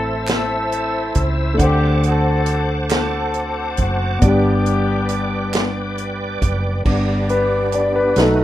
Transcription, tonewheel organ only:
Already playing: C5 E5 A5 E6
1.58 C5 F#5 D6
4.23 B4 D5 G5
6.87 B3 D4 G4 D5
8.17 A3 D#4 F#4 B4

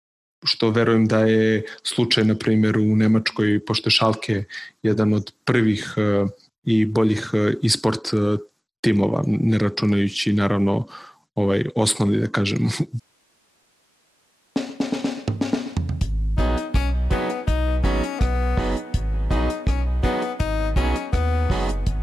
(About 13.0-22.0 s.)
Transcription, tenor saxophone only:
16.37 D#4
16.74 C#4
17.11 B3
17.47 D#4
17.83 C#4
18.20 B3
19.30 D#4
19.67 C#4
20.03 B3
20.40 D#4
20.76 C#4
21.13 B3

